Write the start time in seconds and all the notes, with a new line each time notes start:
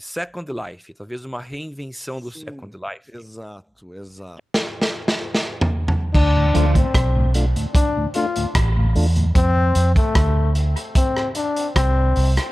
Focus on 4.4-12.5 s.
4.54 snare
4.82 snare
5.08 snare
5.35 snare
5.61 floor tom
5.88 floor tom
6.14 D2 D4, kick, crash
6.36 D2 A2
6.54 D2 F3 A3 D4 F4, closed hi-hat
6.75 D2 A2 C4, kick, closed hi-hat
6.94 B1, kick, cross-stick, closed hi-hat
7.16 D2 A2
7.34 A3 D4 F4, closed hi-hat
7.56 D2 A2, closed hi-hat
7.74 D4, kick, closed hi-hat
7.97 D2 A2
8.14 A3 D4 F4, closed hi-hat
8.36 D2 A2, closed hi-hat
8.55 A1, kick, cross-stick, closed hi-hat
8.77 D2 A2
8.95 E2 A3 D4 F4, open hi-hat
9.16 D2 A2, closed hi-hat
9.35 F2 C4, kick, closed hi-hat
9.75 F2, closed hi-hat
9.96 A3, kick, closed hi-hat
10.15 D2, kick, cross-stick, closed hi-hat
10.55 closed hi-hat
10.77 closed hi-hat
10.95 C4, kick, closed hi-hat
11.17 cross-stick
11.35 D4, closed hi-hat
11.56 closed hi-hat
11.76 C2 C4, kick, cross-stick, closed hi-hat
12.16 C2, open hi-hat
12.37 cross-stick, closed hi-hat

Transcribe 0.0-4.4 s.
Second Life, talvez uma reinvenção do Sim, Second Life. Exato, exato.